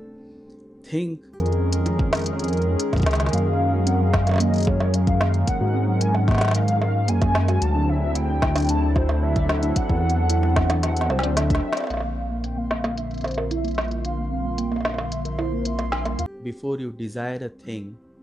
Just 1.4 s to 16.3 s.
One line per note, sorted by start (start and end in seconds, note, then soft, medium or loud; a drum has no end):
1.40 2.76 F2 medium
1.40 7.62 D#3 medium
1.40 7.62 G#3 medium
1.40 7.62 C#4 medium
1.40 8.90 G#4 medium
1.40 7.62 A#4 medium
1.46 closed hi-hat soft
1.52 closed hi-hat soft
1.73 closed hi-hat medium
1.86 closed hi-hat soft
1.86 high bongo soft
1.99 kick loud
2.13 snare loud
2.13 closed hi-hat soft
2.13 high bongo medium
2.15 closed hi-hat soft
2.17 closed hi-hat soft
2.19 closed hi-hat soft
2.22 closed hi-hat soft
2.24 closed hi-hat soft
2.26 closed hi-hat medium
2.39 closed hi-hat soft
2.44 closed hi-hat soft
2.48 closed hi-hat soft
2.53 closed hi-hat soft
2.57 closed hi-hat soft
2.62 closed hi-hat soft
2.80 closed hi-hat medium
2.93 kick medium
2.93 closed hi-hat soft
2.93 high bongo soft
2.96 kick medium
2.96 closed hi-hat soft
3.00 kick medium
3.00 closed hi-hat soft
3.03 3.29 C#2 medium
3.03 kick loud
3.03 snare loud
3.03 closed hi-hat soft
3.11 snare loud
3.11 closed hi-hat soft
3.15 closed hi-hat soft
3.20 snare medium
3.20 closed hi-hat soft
3.26 snare medium
3.26 closed hi-hat soft
3.33 5.44 F#2 loud
3.33 3.39 A#3 medium
3.33 3.88 F5 loud
3.33 closed hi-hat medium
3.73 3.79 F#4 loud
3.87 3.99 C4 loud
3.87 4.02 F#5 medium
3.87 closed hi-hat medium
4.00 4.09 F#3 loud
4.00 4.42 F5 loud
4.13 4.23 F#3 medium
4.13 kick loud
4.13 snare loud
4.27 4.32 F#3 medium
4.27 closed hi-hat soft
4.27 high bongo soft
4.29 high bongo soft
4.31 high bongo soft
4.34 high bongo medium
4.36 high bongo medium
4.38 4.49 A#3 medium
4.38 4.69 D#5 loud
4.38 closed hi-hat medium
4.38 high bongo medium
4.54 4.59 F#3 medium
4.54 closed hi-hat soft
4.56 closed hi-hat soft
4.58 closed hi-hat soft
4.60 closed hi-hat soft
4.63 closed hi-hat soft
4.65 4.76 G#3 medium
4.65 4.96 C#5 medium
4.65 kick loud
4.65 closed hi-hat soft
4.65 high bongo medium
4.80 4.90 F#3 medium
4.80 high bongo medium
4.94 5.03 F#3 medium
4.94 5.47 F5 loud
4.94 closed hi-hat medium
5.07 5.13 F#3 loud
5.07 kick loud
5.07 closed hi-hat soft
5.21 5.26 A#3 medium
5.21 snare loud
5.34 closed hi-hat soft
5.47 6.03 F#5 loud
5.47 kick medium
5.47 closed hi-hat medium
5.61 7.10 G#2 medium
5.61 5.66 F#4 loud
5.74 5.87 C4 loud
5.88 5.97 F#3 loud
6.01 6.10 F#3 medium
6.01 6.16 G#5 loud
6.01 closed hi-hat medium
6.14 6.20 F#3 medium
6.14 6.56 F#5 loud
6.14 high bongo soft
6.28 6.37 A#3 medium
6.28 kick loud
6.28 snare medium
6.31 snare medium
6.35 snare medium
6.38 6.47 F#3 medium
6.38 snare medium
6.41 snare medium
6.41 closed hi-hat medium
6.41 high bongo medium
6.45 snare medium
6.48 snare loud
6.51 6.64 G#3 medium
6.51 6.81 F5 loud
6.51 snare loud
6.51 closed hi-hat medium
6.68 6.77 F#3 medium
6.68 closed hi-hat soft
6.81 6.91 F#3 medium
6.81 7.10 F5 loud
6.81 high bongo medium
6.95 7.00 F#3 loud
7.08 7.58 F#2 loud
7.08 7.14 A#3 medium
7.08 7.64 G#5 loud
7.08 closed hi-hat medium
7.22 kick loud
7.22 closed hi-hat soft
7.22 high bongo medium
7.35 snare loud
7.48 7.54 F#4 loud
7.48 closed hi-hat soft
7.48 high bongo soft
7.62 9.73 D2 loud
7.62 11.90 F#3 medium
7.62 7.74 F#4 loud
7.62 7.90 A5 loud
7.62 closed hi-hat medium
7.71 16.19 C4 medium
7.71 7.84 D4 loud
7.71 11.90 E4 medium
7.83 13.32 D4 medium
7.88 7.98 D4 medium
7.88 8.17 E5 loud
8.02 8.07 D4 medium
8.15 8.24 F#4 medium
8.15 8.71 G5 loud
8.15 closed hi-hat medium
8.29 8.34 D4 medium
8.42 8.51 E4 medium
8.42 kick loud
8.42 snare loud
8.49 11.90 A4 medium
8.55 8.65 D4 medium
8.55 closed hi-hat soft
8.55 high bongo medium
8.58 closed hi-hat soft
8.60 closed hi-hat soft
8.62 closed hi-hat soft
8.65 closed hi-hat soft
8.67 8.78 D4 medium
8.67 closed hi-hat soft
8.69 8.98 A5 loud
8.69 closed hi-hat medium
8.82 8.88 D4 medium
8.96 9.01 F#4 medium
8.96 9.24 C5 loud
8.96 kick loud
8.96 high bongo medium
9.09 high bongo medium
9.23 9.76 E5 loud
9.36 9.41 D5 loud
9.36 kick loud
9.36 closed hi-hat soft
9.49 9.62 F#4 loud
9.49 snare loud
9.63 9.72 D4 loud
9.63 closed hi-hat soft
9.76 9.85 D4 medium
9.76 10.79 F#5 loud
9.76 kick medium
9.76 closed hi-hat medium
9.89 11.09 E2 medium
9.89 9.95 D4 medium
9.89 kick medium
10.03 10.12 F#4 medium
10.10 closed hi-hat soft
10.16 10.22 D4 medium
10.30 10.39 E4 medium
10.30 closed hi-hat medium
10.43 10.52 D4 medium
10.43 high bongo soft
10.56 10.66 D4 medium
10.56 kick loud
10.56 snare loud
10.70 10.75 D4 loud
10.70 closed hi-hat medium
10.70 high bongo medium
10.83 10.89 F#4 medium
10.83 11.08 F#5 loud
10.83 snare medium
10.83 closed hi-hat medium
10.97 closed hi-hat soft
11.01 snare medium
11.10 11.25 C2 loud
11.10 11.35 C5 medium
11.10 high bongo medium
11.19 snare medium
11.23 11.60 D2 medium
11.23 11.32 D5 medium
11.23 closed hi-hat soft
11.37 11.42 A4 medium
11.37 11.87 E5 loud
11.37 snare medium
11.37 closed hi-hat medium
11.50 11.59 D4 loud
11.50 kick loud
11.50 closed hi-hat soft
11.55 snare medium
11.63 11.73 D4 medium
11.73 snare loud
11.77 11.82 D5 medium
11.77 closed hi-hat soft
11.77 high bongo soft
11.80 high bongo soft
11.84 high bongo soft
11.87 16.16 A#1 medium
11.87 11.99 A#3 medium
11.87 16.26 A#3 medium
11.87 12.45 F5 medium
11.87 16.26 C6 medium
11.87 closed hi-hat medium
11.87 high bongo soft
11.90 16.19 D3 medium
11.90 high bongo soft
11.94 high bongo soft
11.97 high bongo soft
12.00 12.09 A#3 medium
12.00 high bongo soft
12.07 16.19 G3 medium
12.17 12.26 D4 medium
12.17 16.26 A#4 medium
12.30 12.36 A#3 medium
12.44 12.53 C4 medium
12.44 12.59 G5 medium
12.44 closed hi-hat medium
12.57 12.66 A#3 medium
12.57 12.99 F5 medium
12.71 12.80 A#3 medium
12.71 16.19 F4 medium
12.71 snare loud
12.84 12.90 A#3 loud
12.84 closed hi-hat soft
12.84 high bongo medium
12.97 13.03 D4 medium
12.97 13.26 E5 loud
12.97 closed hi-hat medium
13.11 closed hi-hat soft
13.14 closed hi-hat soft
13.18 closed hi-hat soft
13.21 closed hi-hat soft
13.24 13.50 C5 medium
13.24 closed hi-hat soft
13.24 high bongo medium
13.28 closed hi-hat soft
13.31 closed hi-hat soft
13.34 13.43 A#4 loud
13.34 closed hi-hat soft
13.34 high bongo medium
13.51 13.64 E4 medium
13.51 14.01 E5 medium
13.51 closed hi-hat medium
13.64 13.74 A#3 loud
13.64 closed hi-hat soft
13.68 closed hi-hat soft
13.71 closed hi-hat soft
13.75 13.87 A#3 medium
13.75 snare loud
13.75 closed hi-hat soft
13.78 closed hi-hat soft
13.81 closed hi-hat soft
13.85 closed hi-hat soft
13.88 13.97 A#3 medium
13.88 closed hi-hat soft
13.91 closed hi-hat soft
14.05 14.14 D4 medium
14.05 14.59 F5 loud
14.05 closed hi-hat medium
14.18 14.23 A#3 medium
14.31 14.41 C4 medium
14.45 14.54 A#3 medium
14.58 14.67 A#3 medium
14.58 14.73 G5 medium
14.58 closed hi-hat medium
14.71 14.77 A#3 loud
14.71 15.13 F5 medium
14.71 high bongo soft
14.76 high bongo soft
14.81 high bongo soft
14.85 snare loud
14.85 high bongo soft
14.89 high bongo soft
14.94 high bongo soft
14.98 high bongo medium
15.12 15.40 E5 loud
15.12 closed hi-hat medium
15.25 15.31 A#4 medium
15.25 closed hi-hat medium
15.38 15.51 E4 loud
15.38 15.67 C5 medium
15.38 high bongo soft
15.52 15.61 A#3 medium
15.65 15.75 A#3 medium
15.65 16.18 E5 medium
15.65 closed hi-hat medium
15.79 15.84 A#3 medium
15.79 closed hi-hat soft
15.79 high bongo soft
15.92 16.01 D4 medium
15.92 snare loud
16.05 16.11 A#3 medium
16.05 closed hi-hat soft
16.05 high bongo soft
16.19 16.26 D#2 medium
16.19 16.26 D#3 medium
16.19 16.26 F4 medium
16.19 16.26 F5 loud
16.19 closed hi-hat medium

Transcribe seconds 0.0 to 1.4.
Think